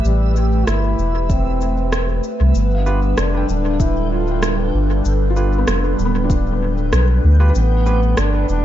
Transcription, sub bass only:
0.04 A1
0.67 G1
0.98 E1
2.40 C2
2.55 G1
3.18 F1
3.49 D1
4.74 G1
5.05 G1
5.67 F1
5.99 D1
6.92 B1
7.24 D2
7.55 A1
8.18 G1
8.49 E1

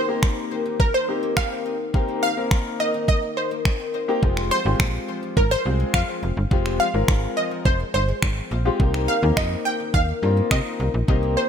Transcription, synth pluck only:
Already playing: C5
0.80 A#4
0.94 C5
1.37 F5
2.23 F5
2.80 D#5
3.09 D#5
3.37 C5
4.51 C5
5.37 A#4
5.51 C5
5.94 F5
6.80 F5
7.37 D#5
7.65 C5
7.94 C5
9.08 F5
9.37 D#5
9.65 G5
9.94 F5
10.51 D#5
11.37 C5

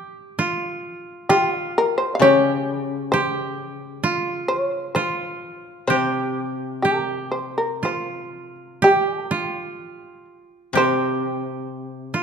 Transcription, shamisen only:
1.29 G4
1.57 F4
1.78 A#4
1.98 C5
2.15 F5
2.22 C#5
3.12 C5
4.48 C5
4.59 C#5
4.95 C5
5.88 C5
6.82 A#4
7.31 C5
7.58 A#4
7.85 C5
8.84 G4
9.07 G#4
9.28 A#4
10.77 C5

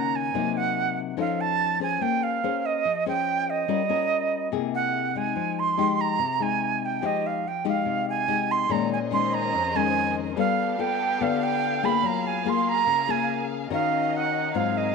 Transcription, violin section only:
8.69 C#4 G#4 A#4 C5 D#5
10.37 B3 G4 A4 F5
12.02 A#3 G#4
13.71 C#4 D#4 D#5
14.54 C4 G#4 A#4 F5

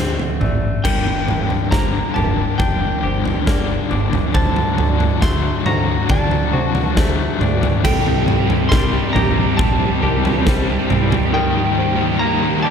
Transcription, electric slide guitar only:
0.84 G5
1.71 A#5
2.14 A5
2.58 G5
4.34 A5
5.22 C6
5.66 A#5
6.11 A5
7.84 G5
8.69 C6
9.13 A#5
9.57 A5
11.34 G5
12.19 A#5
12.63 A5

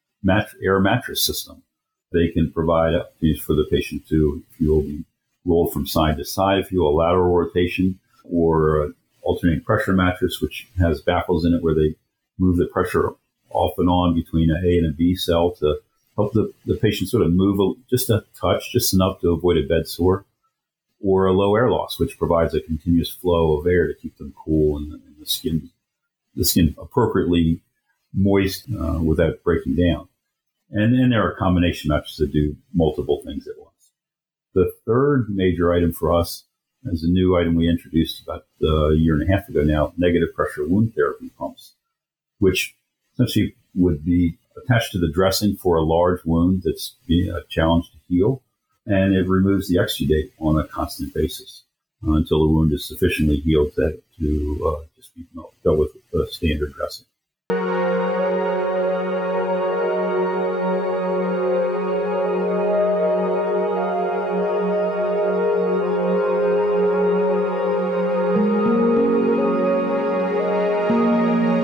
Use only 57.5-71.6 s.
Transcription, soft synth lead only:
Already playing: A#4
57.68 C5
58.19 C#5
59.72 D#5
60.22 C#5
61.24 C5
61.74 C#5
62.25 D#5
63.76 F5
64.28 D#5
65.30 A#4
65.81 C5
66.82 C#5
67.32 C5
68.35 A#4
69.38 C#5
70.39 D#5
71.40 C#5

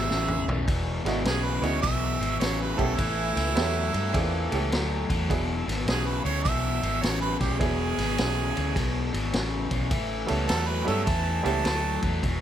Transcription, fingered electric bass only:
0.11 A1
0.48 B1
0.68 E1
1.05 G#1
1.25 B1
1.62 D2
1.84 B1
2.20 G#1
2.40 A1
2.79 B1
2.99 A1
3.36 C#2
3.57 E2
3.94 G2
4.15 E2
4.52 C#2
4.72 D2
5.10 E2
5.31 E1
5.68 G#1
5.86 B1
6.25 D2
6.46 B1
6.83 G#1
7.03 A1
7.41 B1
7.61 E1
7.98 G#1
8.19 B1
8.57 D2
8.77 B1
9.14 G#1
9.34 A1
9.72 B1
9.91 A1
10.30 C#2
10.50 E2
10.88 G2
11.08 E2
11.45 C#2
11.64 D2
12.03 E2
12.23 E1

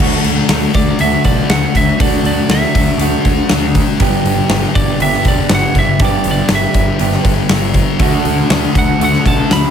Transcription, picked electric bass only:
0.00 D2
0.24 D2
0.49 D2
0.74 D2
0.99 D2
1.25 B1
1.49 D2
1.75 D2
2.00 D2
2.23 D2
2.48 D2
2.75 D2
2.98 D2
3.25 D2
3.50 D2
4.00 G1
4.24 G1
4.49 G1
4.75 G1
4.99 G1
5.25 E1
5.50 G1
5.75 G1
6.00 G1
6.25 G1
6.50 G1
6.74 G1
7.00 G1
7.25 G1
7.49 G1
8.00 D2
8.25 D2
8.50 D2
8.75 D2
8.99 D2
9.25 B1
9.49 D2

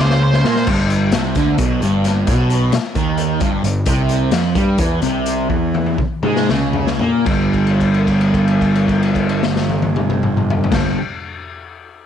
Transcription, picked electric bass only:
0.00 C#2
0.44 A#2
0.67 G1
1.12 C2
1.36 D2
1.58 B1
1.81 G1
2.27 B1
2.73 muted picked electric bass stroke
2.95 D#2
3.41 G1
3.64 G1
3.86 C2
4.32 F2
4.55 G2
4.79 E2
5.02 C2
5.50 E2
5.98 muted picked electric bass stroke
6.23 G#2
6.49 C#2
7.01 A#2
7.26 G1
10.72 G1

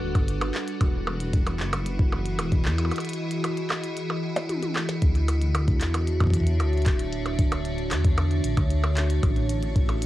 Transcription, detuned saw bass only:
0.02 D1
0.15 G1
0.81 E1
1.60 F#1
2.39 E1
2.65 E2
5.02 D2
5.81 E2
6.60 D2
6.86 D1
7.92 E2
8.44 A1
8.57 D2
9.23 A1
10.02 B1

